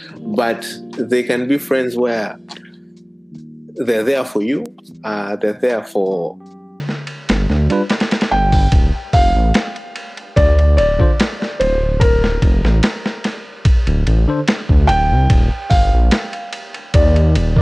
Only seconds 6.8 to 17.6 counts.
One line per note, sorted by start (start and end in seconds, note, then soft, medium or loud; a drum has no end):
6.89 snare soft
7.07 ride medium
7.29 7.47 G1 medium
7.29 snare loud
7.29 ride medium
7.49 7.68 D2 medium
7.49 snare soft
7.70 7.81 G3 medium
7.70 7.81 D4 medium
7.70 7.82 F4 medium
7.70 7.82 B4 medium
7.70 ride medium
7.90 snare medium
7.90 ride medium
7.90 darbuka tek medium
8.00 snare medium
8.00 ride medium
8.11 snare medium
8.11 ride medium
8.21 snare medium
8.21 ride medium
8.32 8.68 G1 medium
8.32 9.16 G5 loud
8.53 kick medium
8.53 open hi-hat medium
8.72 8.91 D1 medium
8.72 kick loud
8.72 ride medium
9.13 9.32 F1 loud
9.13 10.40 F5 loud
9.13 kick loud
9.13 open hi-hat medium
9.35 9.52 A1 medium
9.54 snare loud
9.54 ride medium
9.76 ride soft
9.96 ride medium
10.18 ride soft
10.36 10.80 D2 loud
10.36 10.76 D5 loud
10.36 kick loud
10.36 ride medium
10.59 ride soft
10.77 10.97 D1 medium
10.77 11.62 D5 medium
10.77 ride medium
10.99 11.10 D3 medium
10.99 11.10 D4 medium
10.99 11.10 F4 medium
10.99 11.11 C5 medium
10.99 kick loud
11.20 snare loud
11.20 ride medium
11.42 snare soft
11.60 12.39 D1 medium
11.60 12.02 C5 medium
11.60 ride medium
12.00 13.61 A#4 medium
12.00 kick loud
12.00 ride medium
12.24 snare soft
12.42 12.61 F1 loud
12.42 kick medium
12.42 ride medium
12.64 12.81 A1 loud
12.64 snare soft
12.83 snare loud
12.83 ride medium
13.06 snare soft
13.24 snare soft
13.24 ride medium
13.65 kick loud
13.65 ride medium
13.87 14.04 D1 medium
13.87 ride soft
14.07 14.26 A1 loud
14.07 ride medium
14.28 14.38 D3 medium
14.28 14.39 D4 medium
14.28 14.39 A4 medium
14.28 14.40 C5 medium
14.47 snare loud
14.47 ride medium
14.69 14.90 D2 medium
14.69 kick medium
14.87 15.12 D1 medium
14.87 15.73 G5 loud
14.87 ride medium
15.11 15.28 C2 medium
15.30 15.49 D#1 medium
15.30 kick loud
15.30 ride medium
15.70 15.90 G1 loud
15.70 16.90 F5 medium
15.70 kick medium
15.70 open hi-hat medium
15.93 16.10 A#1 loud
16.11 snare loud
16.11 ride medium
16.33 ride soft
16.53 ride medium
16.74 ride soft
16.94 17.38 D#2 loud
16.94 17.61 D5 medium
16.94 kick loud
16.94 ride medium
17.16 ride soft
17.35 17.55 D#1 medium
17.35 ride medium
17.56 17.61 D#3 medium
17.56 17.61 D#4 medium
17.56 17.61 A#4 medium
17.56 kick medium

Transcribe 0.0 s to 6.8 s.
but they can be friends where they're there for you. Uh, they're there for